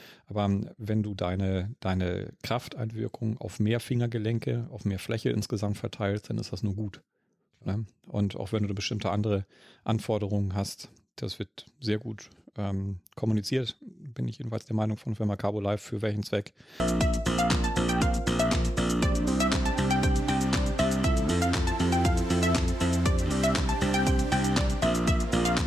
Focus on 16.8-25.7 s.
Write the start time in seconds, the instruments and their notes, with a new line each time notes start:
Already playing: slap bass A#1, synth pluck C4 F4 A#4 C5
16.88 closed hi-hat, shaker
17.01 synth pluck E5, kick, closed hi-hat, shaker
17.14 closed hi-hat, shaker
17.26 slap bass A#1, synth pluck C4 F4 A#4 C5, open hi-hat, shaker
17.39 synth pluck F5, closed hi-hat, shaker
17.50 synth pluck C4 F4 A#4 D5, kick, snare, clap, closed hi-hat, shaker
17.64 synth pluck A5, closed hi-hat, shaker
17.76 slap bass A#1, synth pluck C4 F4 A#4 C5, open hi-hat, shaker
17.89 synth pluck G5, closed hi-hat, shaker
18.01 synth pluck C4 F4 A#4 C5 F5, kick, closed hi-hat, shaker
18.14 closed hi-hat, shaker
18.26 slap bass A#1, synth pluck C4 F4 A#4 C5, open hi-hat, shaker
18.39 synth pluck E5, closed hi-hat, shaker
18.51 synth pluck C4 F4 A#4 C5, kick, snare, clap, closed hi-hat, shaker
18.65 closed hi-hat, shaker
18.77 slap bass A#1, synth pluck C4 F4 A#4 D5, open hi-hat, shaker
18.90 closed hi-hat, shaker
19.02 supersaw synth C3 C4 D4 G4, synth pluck C4 D4 G4 C5 D5, kick, closed hi-hat, shaker
19.15 closed hi-hat, shaker
19.27 slap bass C2, synth pluck C4 D4 G4 C5, open hi-hat, shaker
19.40 synth pluck E5, closed hi-hat, shaker
19.52 synth pluck C4 D4 G4 C5, kick, snare, clap, closed hi-hat, shaker
19.65 synth pluck A5, closed hi-hat, shaker
19.78 slap bass C2, synth pluck C4 D4 G4 C5, open hi-hat, shaker
19.91 synth pluck G5, closed hi-hat, shaker
20.03 synth pluck C4 D4 G4 C5 G5, kick, closed hi-hat, shaker
20.16 closed hi-hat, shaker
20.28 slap bass C2, synth pluck C4 D4 G4 C5 G5, open hi-hat, shaker
20.41 closed hi-hat, shaker
20.53 synth pluck C4 D4 G4 C5 D5, kick, snare, clap, closed hi-hat, shaker
20.66 closed hi-hat, shaker
20.79 slap bass C2, synth pluck C4 D4 G4 C5 E5, open hi-hat, shaker
20.91 closed hi-hat, shaker
21.04 supersaw synth F3 A4, synth pluck C4 E4 F4 A4 E5, kick, closed hi-hat, shaker
21.17 closed hi-hat, shaker
21.29 slap bass F2, synth pluck C4 E4 F4 A4, open hi-hat, shaker
21.42 synth pluck F5, closed hi-hat, shaker
21.54 synth pluck C4 E4 F4 A4, kick, snare, clap, closed hi-hat, shaker
21.67 synth pluck A5, closed hi-hat, shaker
21.79 slap bass F2, synth pluck C4 E4 F4 G4, open hi-hat, shaker
21.92 synth pluck G5, closed hi-hat, shaker
22.05 synth pluck C4 E4 F4 A4 F5, kick, closed hi-hat, shaker
22.17 closed hi-hat, shaker
22.30 slap bass F2, synth pluck C4 E4 F4 A4, open hi-hat, shaker
22.43 synth pluck E5, closed hi-hat, shaker
22.55 synth pluck C4 E4 F4 A4, kick, snare, clap, closed hi-hat, shaker
22.68 closed hi-hat, shaker
22.80 slap bass F2, synth pluck C4 E4 F4 A4, open hi-hat, shaker
22.93 closed hi-hat, shaker
23.06 supersaw synth C3 D4, synth pluck C4 D4 G4 C5 D5, kick, closed hi-hat, shaker
23.19 closed hi-hat, shaker
23.31 slap bass C2, synth pluck C4 D4 G4 D5, open hi-hat, shaker
23.44 synth pluck E5, closed hi-hat, shaker
23.55 synth pluck C4 D4 G4 C5, kick, snare, clap, closed hi-hat, shaker
23.69 synth pluck A5, closed hi-hat, shaker
23.81 slap bass C2, synth pluck C4 D4 G4 C5, open hi-hat, shaker
23.94 synth pluck G5, closed hi-hat, shaker
24.06 synth pluck C4 D4 G4 C5 G5, kick, closed hi-hat, shaker
24.19 closed hi-hat, shaker
24.32 slap bass C2, synth pluck C4 D4 G4 C5 G5, open hi-hat, shaker
24.44 closed hi-hat, shaker
24.56 synth pluck C4 D4 G4 C5 D5, kick, snare, clap, closed hi-hat, shaker
24.70 closed hi-hat, shaker
24.82 slap bass A#1, supersaw synth A#3 F4, synth pluck C4 F4 A#4 C5 E5, open hi-hat, shaker
24.95 closed hi-hat, shaker
25.07 synth pluck E5, kick, closed hi-hat, shaker
25.20 closed hi-hat, shaker
25.32 slap bass A#1, synth pluck C4 F4 A#4 D5, open hi-hat, shaker
25.45 synth pluck F5, closed hi-hat, shaker
25.57 synth pluck C4 F4 A#4 C5, kick, snare, clap, closed hi-hat, shaker